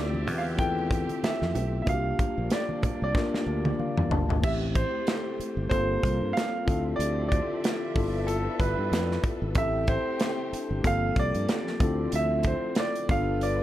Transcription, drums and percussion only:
0.14 muted conga soft
0.14 high conga medium
0.27 open hi-hat soft
0.27 low conga medium
0.58 kick medium
0.58 closed hi-hat medium
0.78 muted conga soft
0.91 kick medium
0.91 closed hi-hat medium
1.09 closed hi-hat soft
1.09 high conga medium
1.23 snare loud
1.23 closed hi-hat medium
1.23 muted conga soft
1.23 high conga medium
1.42 snare soft
1.42 muted conga soft
1.42 high conga medium
1.55 closed hi-hat medium
1.55 low conga medium
1.86 kick loud
1.86 closed hi-hat medium
1.86 muted conga soft
1.86 low conga medium
2.05 muted conga soft
2.19 kick medium
2.19 closed hi-hat medium
2.50 snare loud
2.50 closed hi-hat medium
2.50 muted conga soft
2.69 high conga medium
2.83 kick medium
2.83 closed hi-hat medium
2.83 low conga medium
3.15 kick loud
3.15 snare medium
3.15 muted conga soft
3.34 snare medium
3.34 muted conga soft
3.65 high tom medium
3.65 high conga medium
3.79 muted conga soft
3.79 high conga medium
3.97 mid tom medium
3.97 muted conga soft
3.97 high conga medium
4.11 floor tom loud
4.11 low conga medium
4.30 floor tom medium
4.44 kick loud
4.44 crash medium
4.75 kick medium
4.75 closed hi-hat medium
5.07 snare loud
5.07 closed hi-hat medium
5.41 closed hi-hat medium
5.71 kick medium
5.71 closed hi-hat medium
6.03 kick medium
6.03 closed hi-hat medium
6.37 snare loud
6.37 closed hi-hat medium
6.68 kick loud
6.68 closed hi-hat medium
7.00 closed hi-hat medium
7.32 kick medium
7.32 closed hi-hat medium
7.64 snare loud
7.64 closed hi-hat medium
7.96 kick loud
7.96 open hi-hat medium
8.28 closed hi-hat medium
8.60 kick medium
8.60 closed hi-hat medium
8.93 snare medium
8.93 closed hi-hat medium
9.11 snare soft
9.24 kick loud
9.24 closed hi-hat medium
9.55 kick loud
9.55 closed hi-hat medium
9.87 kick loud
9.87 closed hi-hat medium
10.20 snare loud
10.20 closed hi-hat medium
10.53 closed hi-hat medium
10.84 kick medium
10.84 closed hi-hat medium
11.16 kick medium
11.16 closed hi-hat medium
11.35 closed hi-hat soft
11.49 snare medium
11.49 closed hi-hat medium
11.67 snare soft
11.80 kick loud
11.80 closed hi-hat medium
12.12 closed hi-hat medium
12.43 kick medium
12.43 closed hi-hat medium
12.75 snare loud
12.75 closed hi-hat medium
12.96 closed hi-hat soft
13.09 kick loud
13.09 closed hi-hat medium
13.41 closed hi-hat medium

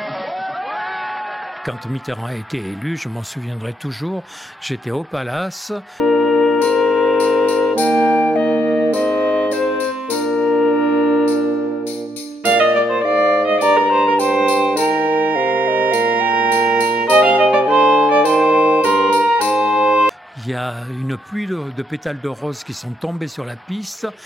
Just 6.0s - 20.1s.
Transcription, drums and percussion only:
6.62 tambourine soft
7.20 tambourine soft
7.48 tambourine soft
7.78 tambourine medium
8.93 tambourine soft
9.51 tambourine soft
9.80 tambourine soft
10.10 tambourine medium
11.28 tambourine soft
11.87 tambourine soft
12.16 tambourine soft
12.45 tambourine medium
13.61 tambourine soft
14.19 tambourine soft
14.48 tambourine medium
14.77 tambourine medium
15.93 tambourine medium
16.52 tambourine medium
16.80 tambourine medium
17.10 tambourine medium
18.25 tambourine soft
18.84 tambourine soft
19.13 tambourine soft
19.41 tambourine medium

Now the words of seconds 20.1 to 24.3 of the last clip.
il y a une pluie de, pétales de roses qui sont tombés sur la piste,